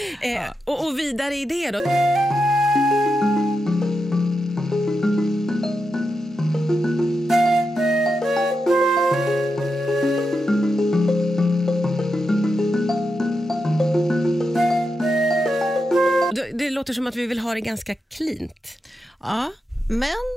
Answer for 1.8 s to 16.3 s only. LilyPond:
<<
  \new Staff \with { instrumentName = "Flute" } { \time 12/8 \key bes \dorian \tempo 4. = 132 f''4 g''8 aes''1 r8 | r1. | r1. | f''4 r8 ees''4. des''4 r8 c''4. |
des''4. des''1 r8 | r1. | r1. | f''4 r8 ees''4. des''4 r8 c''4. | }
  \new Staff \with { instrumentName = "Kalimba" } { \time 12/8 \key bes \dorian c''8 r2. aes'8 ees'4 ees'4~ | ees'8 bes'4. r4. aes'8 ees'4 ees'4~ | ees'8 ees''4. r4. bes'8 f'4 f'4~ | f'8 f''4. r8 f''4 g''8 c''4 c''8 f''8~ |
f''8 aes'4. r8 aes'4 bes'8 ees'4 ees'8 aes'8~ | aes'8 c''4. r8 c''4 bes'8 ees'4 ees'8 aes'8~ | aes'8 f''4. r8 f''4 c''8 f'4 f'8 bes'8~ | bes'8 f''4. r8 f''4 g''8 c''4 c''8 f''8 | }
  \new Staff \with { instrumentName = "Kalimba" } { \time 12/8 \key bes \dorian des4 r8 des4 r8 des'4 r8 aes4 r8 | f4 r8 f4 r8 des4 r8 aes4 r8 | bes4 r8 bes4 r8 ees4 r8 bes4 r8 | bes4 r8 bes4 r8 bes'4 r8 f'4 r8 |
des4 r8 des4 r8 des'4 r8 aes4 r8 | f4 r8 f4 r8 des4 r8 aes4 r8 | bes4 r8 bes4 r8 ees4 r8 bes4 r8 | bes4 r8 bes4 r8 bes'4 r8 f'4 r8 | }
>>